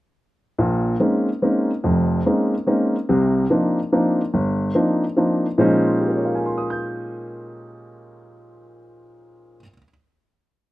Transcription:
grand piano
0.59 A#1 A#2
1.00 G#3 A#3 C4 C#4 D#4
1.42 G#3 A#3 C4 C#4 D#4
1.84 F1 F2
2.26 G#3 A#3 C4 C#4 D#4
2.67 G#3 A#3 C4 C#4 D#4
3.09 C2 C3
3.50 F3 A#3 C4 D4 D#4
3.92 F3 A#3 C4 D4 D#4
4.34 G1
4.75 F3 A#3 C4 D4 D#4
5.17 F3 A#3 C4 D4 D#4
5.58 A#2 F3 G#3 C#4 D#4 C5
6.00 G4
6.08 A#4
6.16 C#5
6.25 F5
6.35 G#5
6.46 C6
6.58 D#6
6.70 G6

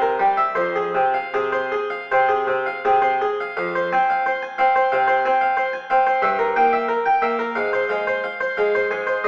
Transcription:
harpsichord
Already playing: C3
0.02 A#4
0.19 G3
0.37 E5
0.55 F2 C5
0.76 G#4
0.95 C3
1.14 F5
1.34 C3 G#4
1.52 C5
1.72 G#4
1.90 F5
2.11 C3 C5
2.29 G#4
2.47 C3
2.66 F5
2.85 C3 G#4
3.02 C5
3.22 G#4
3.40 F5
3.57 F2 F5
3.75 C5
3.92 C4 G#5
4.10 F5
4.26 C5
4.43 G#5
4.58 C4 F5
4.76 C5
4.92 C3 F5
5.08 C5
5.25 C4 G#5
5.41 F5
5.57 C5
5.73 G#5
5.90 C4 F5
6.07 C5
6.22 G2 E5
6.39 A#4
6.56 A#3 G5
6.73 E5
6.89 A#4
7.06 G5
7.22 A#3 E5
7.39 A#4
7.55 G#2 F5
7.73 C5
7.89 G#3 F5
8.07 C5
8.24 F5
8.41 C5
8.57 G#3 F5
8.75 C5
8.91 G#2 G#5
9.07 C5

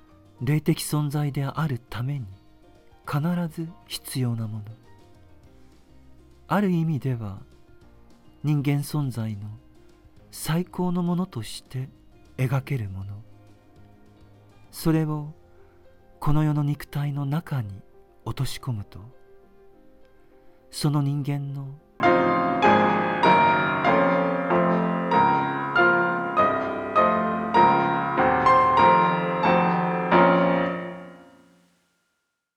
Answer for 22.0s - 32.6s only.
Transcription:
grand piano
Already playing: A0 A1 C5 C6
22.03 F3 C4 D#4 F4 F5
22.62 G#1 G#2 F3 A#3 D4 G#4 G#5
23.23 F#1 F#2 D#3 A#3 D#4 A#4 A#5
23.85 F1 F2 F3 A#3 C#4 F4 F5
24.50 F1 F2 F3 A3 C4
25.11 C#1 C#2 A#4 A#5
25.76 F3 A#3 F4 F5 F6
26.37 C1 C2 D#5 D#6
26.96 F3 A3 F4 D#5 D#6
27.54 C#1 C#2 F3 A#3 F4 A#4 A#5
28.17 D#1 D#2 D#3 C4 F#4
28.46 C5 C6
28.77 F1 F2 D#3 C4 F4 A#4 A#5
29.43 F1 F2 D#3 C4 F#4 A4 A5
30.11 A#1 F2 F3 A#3 C#4 F4 A#5

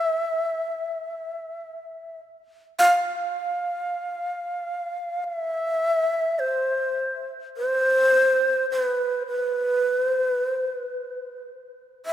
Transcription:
shakuhachi
Already playing: E5
2.79 F5
5.24 E5
6.39 C5
7.57 C5
8.72 B4
9.27 B4
10.07 C5
10.23 B4
10.51 C5
10.67 B4
12.06 E5

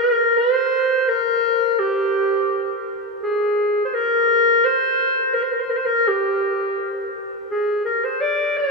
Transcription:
clarinet
Already playing: A#4
0.37 C5
1.08 A#4
1.79 G4
3.23 G#4
3.85 C5
3.94 A#4
4.64 C5
5.34 A#4
5.43 C5
5.52 A#4
5.60 C5
5.70 A#4
5.76 C5
5.85 A#4
6.08 G4
7.51 G#4
7.85 A#4
8.04 C5
8.21 D5
8.57 C5

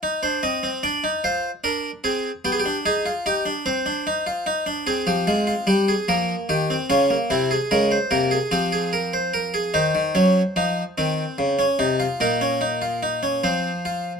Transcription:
harpsichord
0.03 D#4
0.23 D4 C5
0.43 C4 D#5
0.63 C4
0.83 D4 D5
1.04 D#4
1.24 F4 C5
1.64 D4 A#4
2.04 C4 G#4
2.45 B3 G4
2.52 G#4
2.60 G4
2.66 D4
2.86 D#4 G#4
3.06 F4
3.26 D#4 G4
3.46 D4
3.66 C4 C5
3.86 D4
4.07 D#4
4.27 F4
4.46 D#4
4.66 D4
4.87 C4 G#4
5.07 F3 G4
5.27 G#3 F4
5.47 F4
5.67 G3 G4
5.88 G#4
6.08 F3 A#3 A#4
6.49 D#3 G4
6.70 C4
6.90 C#3 C#4 F4
7.10 A#3
7.30 C3 C4 E4
7.51 G#4
7.71 C#3 G#3 A#4
7.91 C5
8.11 C3 A#3 A#4
8.31 G#4
8.51 F3 C4 G4
8.72 G#4
8.93 A#4
9.13 C5
9.34 A#4
9.54 G#4
9.74 D#3 D#4 C5
9.95 D#3
10.15 F#3 C#4
10.56 F3 D#4
10.98 D#3 C4
11.38 C#3
11.59 C#4
11.79 C3 D#4
12.00 F4
12.20 A#2 D#4 A#4
12.41 C#4
12.61 D#4
12.82 F4
13.03 D#4
13.23 C#4
13.44 F3 C4 C5
13.85 F4

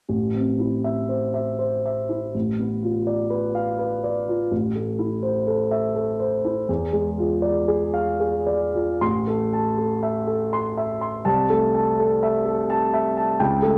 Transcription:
grand piano
0.08 A1
0.34 C4
0.59 E4
0.84 E5
1.09 C5
1.34 E5
1.59 C5
1.86 E5
2.09 E4
2.34 A1
2.59 B3
2.83 F4
3.07 D5
3.30 B4
3.55 F5
3.79 B4
4.04 D5
4.28 F4
4.51 A1
4.75 A3
4.99 E4
5.23 C5
5.47 A4
5.71 E5
5.96 A4
6.20 C5
6.45 E4
6.69 E2
6.93 G#3
7.18 F4
7.42 D5
7.68 G#4
7.94 F5
8.20 G#4
8.46 D5
8.74 F4
9.01 A1 C6
9.27 A3 A4
9.53 A5
9.78 A4
10.03 E5
10.27 A4
10.53 C6
10.77 E5
11.01 C6
11.25 C2 A5
11.50 A3 A4
11.75 A5
11.99 A4
12.23 E5
12.46 A4
12.70 A5
12.94 E5
13.17 A5
13.39 C#2 G5
13.62 A3 A4

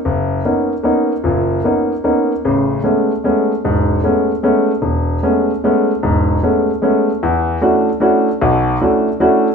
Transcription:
grand piano
0.05 F#1
0.45 A#3 B3 C#4 D#4
0.83 A#3 B3 C#4 D#4
1.24 F#1 A#2
1.64 A#3 B3 C#4 D#4
2.04 A#3 B3 C#4 D#4
2.45 A1 C#3
2.84 G#3 A3 B3 C#4
3.24 G#3 A3 B3 C#4
3.65 E1 G#2
4.04 G#3 A3 B3 C#4
4.43 G#3 A3 B3 C#4
4.82 E1
5.23 G#3 A3 B3 C#4
5.64 G#3 A3 B3 C#4
6.03 E1 G#2
6.43 G#3 A3 B3 C#4
6.82 G#3 A3 B3 C#4
7.23 E2
7.61 A3 C#4 D4 E4 F#4
8.00 A3 C#4 D4 E4 F#4
8.42 B1 B2
8.81 A3 C#4 D4 E4 F#4
9.20 A3 C#4 D4 E4 F#4

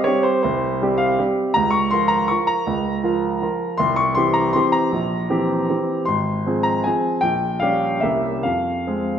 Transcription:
grand piano
0.04 G3 C4 G4 C#5
0.23 C5
0.43 C2 C5
0.82 G3 C4 G4
0.98 F5
1.19 G3 C4 G4
1.54 C#2 A#5
1.71 C#6
1.91 F3 F4 A#4 C6
2.08 A#5
2.28 F3 F4 A#4 C#6
2.47 A#5
2.67 C#2
3.04 F3 F4 A#4
3.42 F3 F4 A#4
3.77 C2 C6
3.96 C#6
4.15 E3 C4 G4 C6
4.34 A#5
4.53 E3 C4 G4 C6
4.72 A#5
4.92 A#1
5.30 E3 C4 G4
5.69 E3 C4 G4
6.05 G#1 C6
6.47 F3 C4 G#4
6.63 A#5
6.84 F3 C4 G#4 G#5
7.21 A#1 G5
7.60 G3 C#4 G4 F5
8.00 C2 A#3 C#4 G4 E5
8.43 F2 F5
8.87 G#3 C4 G#4

